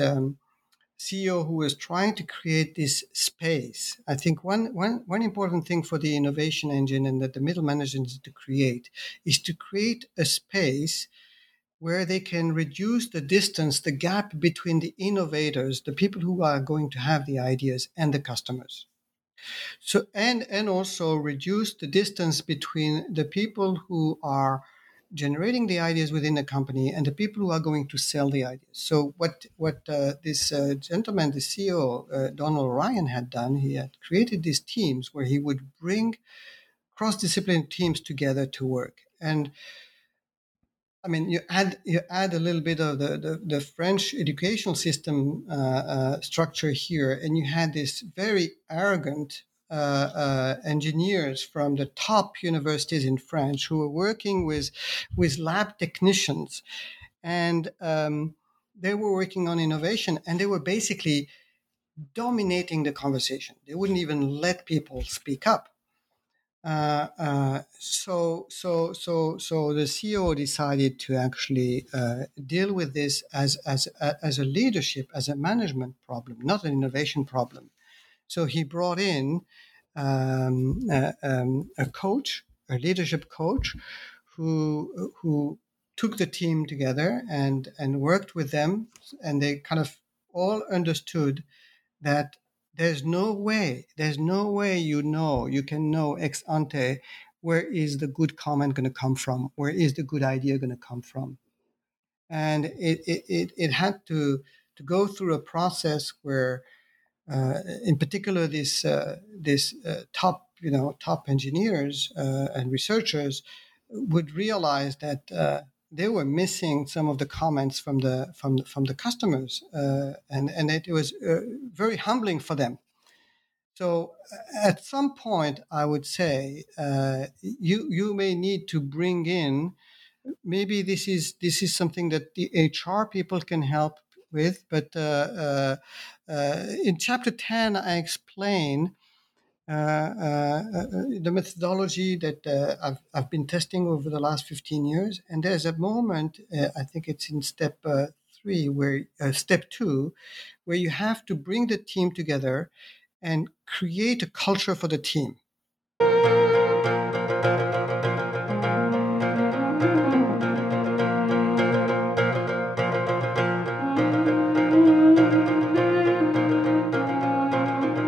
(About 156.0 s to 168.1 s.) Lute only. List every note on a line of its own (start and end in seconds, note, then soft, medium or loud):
156.00 156.19 A#2 medium
156.00 156.19 F3 medium
156.23 156.48 A#2 loud
156.23 156.49 F3 loud
156.53 156.78 A#2 medium
156.53 156.79 F3 medium
156.84 157.08 A#2 loud
156.84 157.09 F3 loud
157.13 157.26 A#2 medium
157.13 157.26 F3 medium
157.28 157.41 A#2 medium
157.28 157.41 F3 medium
157.43 157.55 A#2 loud
157.43 157.56 F3 loud
157.58 157.70 A#2 medium
157.58 157.71 F3 medium
157.72 157.85 A#2 medium
157.72 157.86 F3 medium
157.88 158.00 A#2 medium
157.88 158.01 F3 medium
158.03 158.15 A#2 loud
158.03 158.16 F3 loud
158.17 158.30 A#2 medium
158.17 158.31 F3 medium
158.33 158.45 A#2 medium
158.33 158.46 F3 medium
158.48 158.60 A#2 medium
158.48 158.61 F3 medium
158.62 158.86 A#2 medium
158.62 158.87 F3 medium
158.92 159.16 A#2 medium
158.92 159.17 F3 medium
159.20 159.33 A#2 medium
159.20 159.34 F3 medium
159.36 159.48 A#2 medium
159.36 159.50 F3 medium
159.52 159.75 A#2 medium
159.52 159.76 F3 medium
159.80 159.93 A#2 medium
159.80 159.94 F3 medium
159.95 160.08 A#2 medium
159.95 160.09 F3 medium
160.11 160.35 A#2 medium
160.11 160.36 F3 medium
160.41 160.53 A#2 medium
160.41 160.54 F3 medium
160.56 160.68 A#2 medium
160.56 160.69 F3 medium
160.70 160.82 A#2 medium
160.70 160.83 F3 medium
160.84 160.97 A#2 medium
160.84 160.98 F3 medium
160.98 161.23 A#2 medium
160.98 161.24 F3 medium
161.28 161.53 A#2 medium
161.28 161.54 F3 medium
161.57 161.70 A#2 loud
161.57 161.71 F3 loud
161.72 161.85 A#2 medium
161.72 161.86 F3 medium
161.88 162.12 A#2 medium
161.88 162.13 F3 medium
162.17 162.30 A#2 loud
162.17 162.30 F3 loud
162.32 162.45 A#2 medium
162.32 162.46 F3 medium
162.47 162.72 A#2 medium
162.47 162.73 F3 medium
162.77 162.90 A#2 loud
162.77 162.90 F3 loud
162.92 163.04 A#2 medium
162.92 163.06 F3 medium
163.07 163.19 A#2 medium
163.07 163.20 F3 medium
163.21 163.34 A#2 medium
163.21 163.35 F3 medium
163.36 163.60 A#2 loud
163.36 163.61 F3 loud
163.66 163.90 A#2 medium
163.66 163.91 F3 medium
163.96 164.09 A#2 medium
163.96 164.10 F3 loud
164.12 164.24 A#2 medium
164.12 164.24 F3 medium
164.26 164.50 A#2 medium
164.26 164.51 F3 medium
164.55 164.67 A#2 medium
164.55 164.69 F3 medium
164.71 164.83 A#2 medium
164.71 164.84 F3 medium
164.85 165.09 A#2 medium
164.85 165.10 F3 medium
165.16 165.28 A#2 loud
165.16 165.28 F3 loud
165.30 165.42 A#2 medium
165.30 165.43 F3 medium
165.46 165.57 A#2 medium
165.46 165.58 F3 medium
165.61 165.72 A#2 medium
165.61 165.73 F3 medium
165.76 165.99 A#2 medium
165.76 166.00 F3 medium
166.05 166.28 A#2 medium
166.05 166.29 F3 medium
166.34 166.46 A#2 medium
166.34 166.47 F3 medium
166.49 166.61 A#2 medium
166.49 166.62 F3 medium
166.64 166.87 A#2 medium
166.64 166.88 F3 medium
166.92 167.05 A#2 medium
166.92 167.05 F3 medium
167.07 167.19 A#2 medium
167.07 167.20 F3 medium
167.21 167.45 A#2 medium
167.21 167.46 F3 medium
167.51 167.64 A#2 medium
167.51 167.64 F3 medium
167.66 167.78 A#2 medium
167.66 167.79 F3 medium
167.81 167.93 A#2 medium
167.81 167.94 F3 medium
167.96 168.08 A#2 medium
167.96 168.08 F3 medium